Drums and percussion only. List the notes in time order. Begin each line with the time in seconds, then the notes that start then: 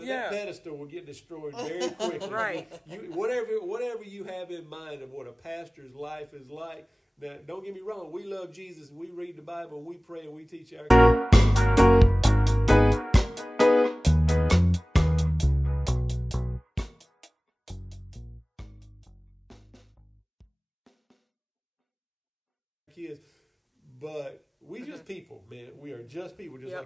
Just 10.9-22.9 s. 11.33 kick, cross-stick, closed hi-hat
11.56 closed hi-hat
11.77 closed hi-hat
12.01 kick
12.23 closed hi-hat
12.47 closed hi-hat
12.68 closed hi-hat
12.92 closed hi-hat
13.14 kick, cross-stick, closed hi-hat
13.37 closed hi-hat
13.60 closed hi-hat
14.05 closed hi-hat
14.29 closed hi-hat
14.50 cross-stick, closed hi-hat
14.74 closed hi-hat
14.96 kick, cross-stick, closed hi-hat
15.19 closed hi-hat
15.40 closed hi-hat
15.87 closed hi-hat
16.10 closed hi-hat
16.31 closed hi-hat
16.77 kick, cross-stick, closed hi-hat
17.00 closed hi-hat
17.23 closed hi-hat
17.68 closed hi-hat
17.91 closed hi-hat
18.13 closed hi-hat
18.59 kick, cross-stick, closed hi-hat
18.82 closed hi-hat
19.03 closed hi-hat
19.50 snare
19.74 snare
20.41 kick
20.86 snare
21.10 snare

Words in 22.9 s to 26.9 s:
kids. But we mm-hmm. just people, man. We are just people, just Yep.